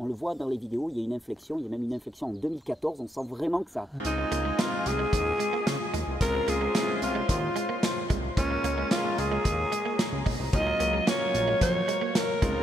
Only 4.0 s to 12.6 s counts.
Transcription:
4.00 4.50 G#3 medium
4.00 4.50 C4 medium
4.00 4.50 D#4 medium
4.00 4.50 F4 medium
4.00 8.33 F4 medium
4.00 6.19 D#5 medium
4.00 6.19 G#5 medium
4.05 4.25 C#2 loud
4.05 4.62 D#4 medium
4.05 closed hi-hat medium
4.18 muted clean electric guitar stroke soft
4.32 4.52 C#2 loud
4.32 4.40 A#3 medium
4.32 closed hi-hat medium
4.45 4.54 G#3 medium
4.58 5.55 G#3 medium
4.58 4.67 A#3 medium
4.58 5.55 C4 medium
4.58 5.55 D#4 medium
4.58 5.55 F4 medium
4.58 4.89 F4 medium
4.58 snare loud
4.58 closed hi-hat medium
4.72 muted clean electric guitar stroke soft
4.86 5.06 C2 medium
4.86 5.95 G#4 loud
4.86 closed hi-hat medium
4.99 5.08 G#3 medium
5.13 5.33 D#2 medium
5.13 muted clean electric guitar stroke soft
5.13 kick medium
5.13 closed hi-hat medium
5.40 5.48 G#3 medium
5.40 closed hi-hat medium
5.53 5.62 A#3 medium
5.67 5.77 C#3 medium
5.67 snare loud
5.67 closed hi-hat medium
5.94 6.04 D#2 medium
5.94 6.02 G#3 medium
5.94 closed hi-hat medium
6.07 6.18 C2 medium
6.20 6.41 C#2 loud
6.20 6.69 G#3 medium
6.20 6.69 C4 medium
6.20 6.69 C#4 medium
6.20 6.69 F4 medium
6.20 6.51 A#4 loud
6.20 8.35 C5 medium
6.20 8.35 C6 medium
6.20 kick loud
6.20 closed hi-hat medium
6.34 muted clean electric guitar stroke soft
6.48 6.68 C#2 loud
6.48 6.56 A#3 medium
6.48 7.03 G#4 loud
6.48 closed hi-hat medium
6.61 6.70 G#3 medium
6.74 7.71 G#3 medium
6.74 6.83 A#3 medium
6.74 7.71 C4 medium
6.74 7.71 C#4 medium
6.74 6.82 E4 medium
6.74 snare loud
6.74 closed hi-hat medium
6.82 7.75 F4 medium
6.88 muted clean electric guitar stroke soft
7.02 7.22 C2 medium
7.02 7.28 F4 medium
7.02 closed hi-hat medium
7.15 7.24 G#3 medium
7.29 7.49 D#2 medium
7.29 8.07 F4 medium
7.29 muted clean electric guitar stroke soft
7.29 kick medium
7.29 closed hi-hat medium
7.56 7.64 G#3 medium
7.56 closed hi-hat medium
7.69 7.78 A#3 medium
7.83 snare loud
7.83 closed hi-hat medium
8.10 8.31 C2 medium
8.10 8.18 G#3 medium
8.10 kick medium
8.10 closed hi-hat medium
8.37 8.57 C#2 loud
8.37 8.85 G#3 medium
8.37 8.85 A#3 medium
8.37 8.85 C#4 medium
8.37 8.88 C#4 medium
8.37 8.86 F4 medium
8.37 10.51 G#4 medium
8.37 10.51 C#5 medium
8.37 12.38 A#5 medium
8.37 kick loud
8.37 closed hi-hat medium
8.51 muted clean electric guitar stroke soft
8.64 8.84 C#2 loud
8.64 8.73 A#3 medium
8.64 closed hi-hat medium
8.78 8.86 G#3 medium
8.90 9.87 G#3 medium
8.90 9.87 A#3 medium
8.90 9.00 A#3 medium
8.90 9.88 C#4 medium
8.90 9.20 F4 medium
8.90 9.88 F4 medium
8.90 snare loud
8.90 closed hi-hat medium
9.05 muted clean electric guitar stroke soft
9.18 9.39 C#2 medium
9.18 10.27 G#4 loud
9.18 closed hi-hat medium
9.32 9.40 G#3 medium
9.45 9.66 D#2 loud
9.45 muted clean electric guitar stroke soft
9.45 kick medium
9.45 closed hi-hat medium
9.72 9.81 G#3 medium
9.72 closed hi-hat medium
9.86 9.94 A#3 medium
9.99 snare loud
9.99 closed hi-hat medium
10.13 10.23 C#2 medium
10.26 10.37 B1 medium
10.26 10.35 G#3 medium
10.26 kick medium
10.26 open hi-hat medium
10.40 10.50 C2 medium
10.53 10.74 C#2 loud
10.53 11.01 F#3 medium
10.53 12.41 F#3 medium
10.53 11.01 A#3 medium
10.53 11.02 C#4 medium
10.53 10.60 D#4 medium
10.53 11.10 D#5 loud
10.53 12.41 F5 medium
10.53 kick loud
10.53 closed hi-hat medium
10.60 11.05 F4 medium
10.67 muted clean electric guitar stroke soft
10.80 11.01 C#2 loud
10.80 10.89 A#3 medium
10.80 closed hi-hat medium
10.93 11.02 G#3 medium
11.07 12.03 F#3 medium
11.07 11.16 A#3 medium
11.07 12.04 A#3 medium
11.07 12.04 C#4 medium
11.07 12.04 F4 medium
11.07 11.62 C#5 medium
11.07 snare loud
11.07 closed hi-hat medium
11.21 muted clean electric guitar stroke soft
11.34 11.55 A#1 medium
11.34 closed hi-hat medium
11.48 11.56 G#3 medium
11.61 11.82 F2 medium
11.61 12.18 C#5 loud
11.61 muted clean electric guitar stroke soft
11.61 kick medium
11.61 closed hi-hat medium
11.88 11.97 G#3 medium
11.88 closed hi-hat medium
12.01 12.10 A#3 medium
12.15 12.63 A#4 medium
12.15 snare loud
12.15 closed hi-hat medium
12.42 12.63 C#2 loud
12.42 12.63 G#3 medium
12.42 12.51 G#3 medium
12.42 12.63 C4 medium
12.42 12.63 D#4 medium
12.42 12.63 F4 medium
12.42 12.63 G#4 medium
12.42 12.63 F5 medium
12.42 12.63 D#6 medium
12.42 kick loud
12.42 closed hi-hat medium

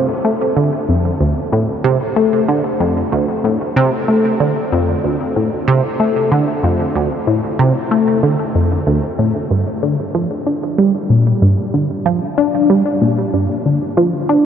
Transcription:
0.25 0.55 A3 medium
0.57 0.70 D3 medium
0.89 1.11 F2 medium
1.21 1.34 D2 medium
1.53 1.66 A2 medium
1.85 1.98 C3 loud
2.17 2.47 A3 medium
2.48 2.62 D3 medium
2.80 3.03 F2 medium
3.12 3.26 D2 medium
3.44 3.58 A2 medium
3.76 3.90 C3 loud
4.08 4.39 A3 medium
4.40 4.54 D3 medium
4.72 4.95 F2 medium
5.04 5.17 D2 medium
5.36 5.49 A2 medium
5.68 5.81 C3 loud
6.00 6.30 A3 medium
6.32 6.45 D3 medium
6.63 6.86 F2 medium
6.95 7.09 D2 medium
7.27 7.41 A2 medium
7.59 7.73 C3 loud
7.91 8.21 A3 medium
8.23 8.36 D3 medium
8.55 8.77 F2 medium
8.87 9.00 D2 medium
9.19 9.32 A2 medium
9.51 9.64 G2 medium
9.83 9.96 D3 medium
10.15 10.28 F3 loud
10.46 10.77 D4 medium
10.78 10.92 G3 medium
11.10 11.32 A#2 medium
11.42 11.56 G2 medium
11.74 11.87 D3 medium
12.06 12.19 F3 loud
12.38 12.68 D4 medium
12.70 12.83 G3 medium
13.02 13.24 A#2 medium
13.34 13.47 G2 medium
13.66 13.79 D3 medium
13.97 14.11 F3 loud
14.29 14.45 D4 medium

